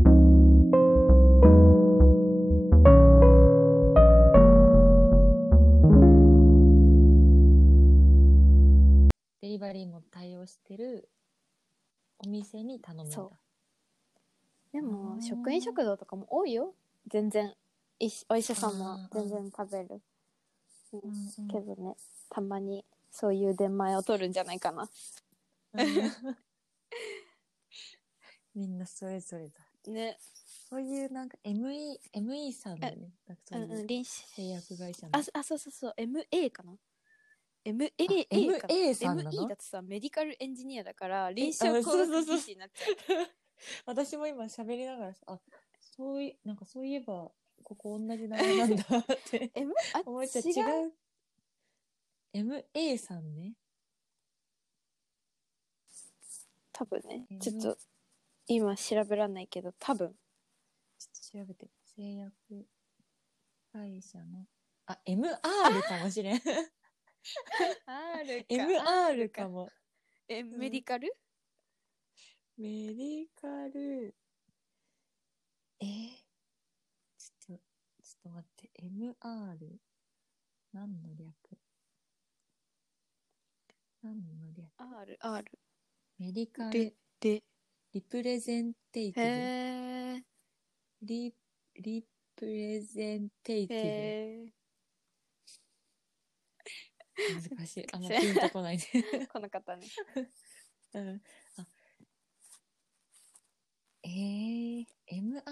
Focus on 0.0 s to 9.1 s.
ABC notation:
X:1
M:4/4
L:1/16
Q:"Swing 16ths" 1/4=79
K:Db
V:1 name="Reed electric piano"
z4 c4 =B8 | d2 _c4 e2 d6 z2 | [E,A,DF]16 |]
V:2 name="Reed electric piano" clef=bass
[F,CE]6 z2 [^F,^G,^D]2 z6 | [B,,E,D]8 [F,A,B,]2 z6 | z16 |]
V:3 name="Analog synth bass" clef=bass
D,,4 z C,, C,,2 =E,,2 z D,, z2 ^D,, D,, | _C,,4 z B,,, B,,,2 G,,,2 F,,,2 G,,, z =D,,2 | D,,16 |]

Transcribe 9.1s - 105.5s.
デリバリーも対応してるお店に頼むんだ。であもー。職員食堂とかも多いよ。全然。お医者さんも全然食べる、うんけどねたまにそういう出前を取るんじゃないかな。うん。みんなそれぞれだ。ね。そういうなんか ME、ME さんだよね。なんかそううんいううん臨製薬会社の。あそあそうそうそう。MA かな。MA あかな。MA さんなの？ME だとさメディカルエンジニアだから臨床工そうそうそう。学技師になっちゃう。私も今喋りながらさ、あ、そうい、なんかそういえば、ここ同じ名前なんだって。M あ思っちゃう違う 違う。MA さんね。多分ね M ちょっと 今調べらんないけど多分ちょっと調べて。製薬会社の。あ、MR かもしれん。R か MR かも。えメディカル？メディカル。えっと待って。MR。何の略？何の略？R R メディカでルでリプレゼンテイティへ。リ、リプレゼンテイティブ。難しい。あんまピンとこない ね。この方ねうん。あ。えー、MR か。